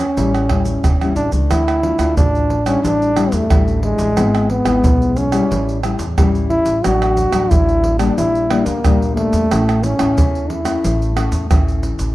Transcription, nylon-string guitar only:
0.18 0.81 A2 medium
0.18 0.46 G3 medium
0.18 0.46 C#4 medium
0.18 0.46 E4 medium
0.50 0.95 G3 soft
0.50 0.95 C#4 medium
0.50 0.96 E4 medium
0.85 1.48 E3 medium
1.02 1.30 G3 medium
1.02 1.30 C#4 medium
1.02 1.30 E4 medium
1.33 1.82 A3 medium
1.33 1.83 D4 medium
1.51 2.14 D3 medium
1.84 1.95 A3 medium
1.84 1.96 D4 medium
1.84 1.96 F4 medium
1.99 2.61 A3 medium
1.99 2.61 D4 medium
1.99 2.62 F4 medium
2.17 2.81 A2 soft
2.66 3.11 G3 medium
2.66 3.12 D4 medium
2.66 3.12 E4 medium
2.83 3.47 A2 medium
3.16 3.45 G3 medium
3.16 3.45 D4 soft
3.16 3.45 E4 medium
3.50 4.14 E3 medium
3.50 4.12 G3 medium
3.50 4.12 D4 medium
3.50 4.12 E4 medium
4.17 4.81 G#2 medium
4.17 4.49 G#3 medium
4.17 4.49 B3 medium
4.17 4.49 E4 medium
4.65 5.28 G#3 medium
4.65 5.28 B3 medium
4.65 5.28 E4 medium
4.84 5.48 G#2 medium
5.32 5.78 G3 medium
5.32 5.78 C#4 medium
5.32 5.78 E4 medium
5.51 6.14 A2 medium
5.84 6.04 G3 medium
5.84 6.04 C#4 medium
5.84 6.04 E4 medium
6.18 6.81 E3 medium
6.18 6.79 G3 medium
6.18 6.79 C#4 medium
6.18 6.79 E4 medium
6.84 7.48 A2 medium
6.84 7.29 F#3 medium
6.84 7.29 A3 medium
6.84 7.29 D4 medium
7.32 7.95 F#3 medium
7.32 7.95 A3 medium
7.32 7.95 D4 medium
7.50 8.14 A2 medium
7.98 8.44 G3 medium
7.98 8.45 A#3 medium
7.98 8.45 D4 medium
8.18 8.81 A#2 medium
8.50 8.78 G3 medium
8.50 8.79 A#3 medium
8.50 8.79 D4 medium
8.84 9.48 A#2 medium
8.84 9.46 G3 medium
8.84 9.46 A#3 medium
8.84 9.46 D4 medium
9.51 10.14 A2 medium
9.51 9.79 A3 medium
9.51 9.79 C#4 medium
9.51 9.79 E4 medium
9.83 9.94 A3 medium
9.83 9.94 C#4 medium
9.83 9.94 E4 medium
9.99 10.61 A3 medium
9.99 10.61 C#4 medium
9.99 10.61 E4 medium
10.17 10.81 E3 medium
10.64 11.11 A3 medium
10.64 11.11 C#4 medium
10.64 11.11 E4 medium
10.84 11.47 A2 medium
11.16 11.45 A3 medium
11.16 11.45 C#4 medium
11.16 11.45 E4 medium
11.51 12.14 E3 medium
11.51 12.12 A3 soft
11.51 12.12 C#4 medium
11.51 12.12 E4 medium

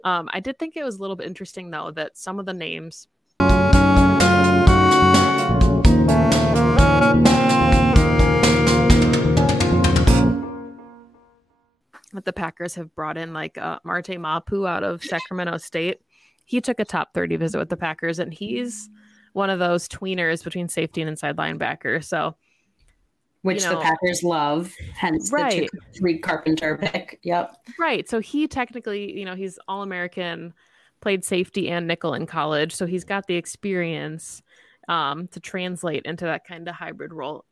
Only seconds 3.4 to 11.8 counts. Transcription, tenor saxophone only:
3.40 3.70 C#4 medium
3.73 4.17 C#4 medium
4.21 4.64 F4 medium
4.68 5.57 F#4 medium
6.07 6.56 A3 medium
6.54 6.79 A#3 medium
6.78 7.00 C#4 loud
7.01 7.12 C#4 medium
7.25 7.96 C4 medium
7.94 9.59 A#3 medium

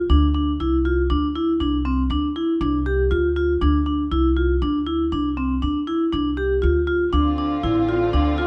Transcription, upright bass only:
0.09 0.56 D2 medium
0.60 1.07 C2 medium
1.10 1.57 D2 medium
1.60 2.07 C2 medium
2.10 2.34 D2 medium
2.61 3.08 C2 medium
3.11 3.58 D2 medium
3.62 4.08 D2 medium
4.11 4.58 C2 medium
4.62 5.09 D2 medium
5.12 5.59 C2 medium
5.62 5.86 D2 medium
6.13 6.59 C2 medium
6.63 7.10 D2 medium
7.13 7.60 D2 medium
7.64 8.10 A1 medium
8.14 8.47 D2 medium

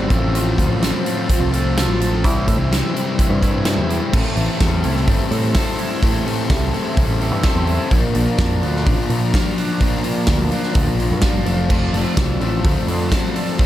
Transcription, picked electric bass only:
0.10 0.54 A1 loud
0.58 0.68 D2 medium
0.68 0.91 A1 medium
1.40 1.87 C2 medium
1.87 2.24 A1 medium
2.24 2.46 C2 loud
2.47 2.57 A2 medium
2.58 2.80 C2 medium
3.30 3.79 G2 medium
3.77 3.99 E2 loud
4.13 4.24 A1 loud
4.36 4.47 A1 loud
4.61 4.82 E2 medium
4.84 5.06 C2 medium
5.08 5.19 G1 medium
5.31 5.53 A2 loud
6.50 6.72 C2 loud
6.97 7.07 C2 loud
7.08 7.32 A1 medium
7.32 7.43 G2 loud
7.55 7.77 E2 medium
7.91 8.02 A#1 loud
8.15 8.26 A#1 loud
8.39 8.60 F2 loud
8.63 8.85 D2 medium
8.86 8.97 A1 medium
9.10 9.31 A#2 loud
10.28 10.49 D2 medium
10.75 10.86 D2 medium
10.87 11.12 A#1 medium
11.11 11.22 G2 loud
11.34 11.45 G1 medium
11.46 11.89 F1 loud
11.93 12.04 F1 loud
12.17 12.39 C2 medium
12.40 12.62 A1 medium
12.64 12.75 D2 loud
12.87 13.09 F2 loud

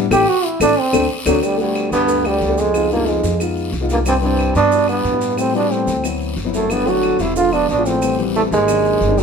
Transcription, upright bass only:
0.11 0.23 A1 loud
0.60 0.72 A1 loud
0.93 1.05 D2 loud
1.26 1.38 D2 loud
1.92 2.38 D2 medium
2.41 3.18 C#2 medium
3.23 3.69 F2 medium
3.73 4.50 C2 medium
4.55 5.01 G2 medium
5.04 5.82 A2 medium
5.87 6.33 D2 medium
6.37 7.14 G1 medium
7.19 7.65 E1 medium
7.69 8.46 A1 medium
8.51 8.97 G#1 medium
9.01 9.22 G1 medium

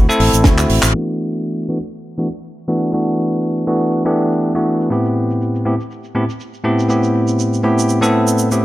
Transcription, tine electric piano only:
0.08 0.42 A3 medium
0.08 0.43 C4 medium
0.08 0.43 E4 medium
0.08 0.43 A4 loud
0.44 0.92 A3 medium
0.44 0.92 C4 medium
0.44 0.92 E4 medium
0.44 0.92 F#4 medium
0.94 1.66 E3 medium
0.94 1.66 A3 medium
0.94 1.66 B3 medium
0.94 1.66 D4 medium
0.94 1.67 F#4 medium
1.69 1.77 E3 medium
1.69 1.77 A3 medium
1.69 1.77 B3 medium
1.69 1.78 D4 medium
1.69 1.78 F#4 medium
2.18 2.27 E3 medium
2.18 2.27 A3 medium
2.18 2.27 B3 medium
2.18 2.27 D4 medium
2.18 2.27 F#4 medium
2.68 2.90 E3 medium
2.68 2.90 A3 medium
2.68 2.90 B3 medium
2.68 2.90 D4 medium
2.68 2.91 F#4 medium
2.92 3.64 E3 medium
2.92 3.64 A3 medium
2.92 3.65 B3 medium
2.92 3.65 D4 medium
2.92 3.65 F#4 medium
3.67 4.02 E3 medium
3.67 4.02 A3 medium
3.67 4.02 B3 medium
3.67 4.03 D4 medium
3.67 4.03 F#4 medium
4.05 4.52 E3 medium
4.05 4.52 A3 medium
4.05 4.52 B3 medium
4.05 4.52 D4 medium
4.05 4.52 G4 medium
4.55 4.88 E3 medium
4.55 4.88 A3 medium
4.55 4.89 B3 medium
4.55 4.89 D4 medium
4.55 4.89 F#4 medium
4.90 5.62 A2 medium
4.90 5.63 B3 medium
4.90 5.63 C4 medium
4.90 5.63 E4 medium
4.90 5.63 G4 medium
5.65 5.74 A2 medium
5.65 5.74 B3 medium
5.65 5.74 C4 medium
5.65 5.74 E4 medium
5.65 5.74 G4 medium
6.15 6.23 A2 medium
6.15 6.23 B3 medium
6.15 6.24 C4 medium
6.15 6.24 E4 medium
6.15 6.24 G4 medium
6.64 6.87 A2 medium
6.64 6.87 B3 medium
6.64 6.87 C4 medium
6.64 6.87 E4 medium
6.64 6.87 G4 medium
6.88 7.61 A2 medium
6.88 7.61 B3 medium
6.88 7.61 C4 medium
6.88 7.61 E4 medium
6.88 7.62 G4 medium
7.63 7.99 A2 medium
7.63 7.99 B3 medium
7.63 7.99 C4 medium
7.63 7.99 E4 medium
7.63 7.99 G4 medium
8.01 8.48 A2 medium
8.01 8.48 B3 medium
8.01 8.48 C4 medium
8.01 8.49 E4 medium
8.01 8.49 A4 loud
8.51 8.65 A2 medium
8.51 8.65 B3 medium
8.51 8.65 C4 medium
8.51 8.65 E4 medium
8.51 8.65 G4 medium

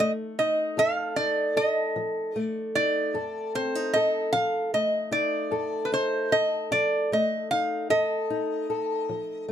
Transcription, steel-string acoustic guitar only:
0.00 0.31 F3 medium
0.00 2.35 A3 medium
0.00 0.39 D#4 medium
0.00 0.78 A4 medium
0.39 1.17 D#4 medium
0.77 1.49 F2 medium
0.77 1.56 A4 medium
1.17 2.76 D#4 medium
1.56 3.14 A4 medium
1.96 2.68 F3 medium
2.36 4.73 A3 medium
2.76 3.17 D#4 medium
3.14 3.86 F2 medium
3.14 3.95 A4 medium
3.55 3.75 C4 medium
3.75 5.10 D#4 soft
3.96 5.51 A4 medium
4.34 5.05 F3 medium
4.74 7.12 A3 medium
5.11 5.92 D#4 medium
5.51 6.23 F2 medium
5.51 6.32 A4 medium
5.92 7.52 D#4 medium
6.32 7.90 A4 medium
6.71 7.43 F3 medium
7.12 9.48 A3 medium
7.52 7.93 D#4 medium
7.90 8.61 F2 medium
7.90 8.69 A4 medium
8.30 9.51 D#4 medium
8.70 9.51 A4 medium
9.09 9.51 F3 medium

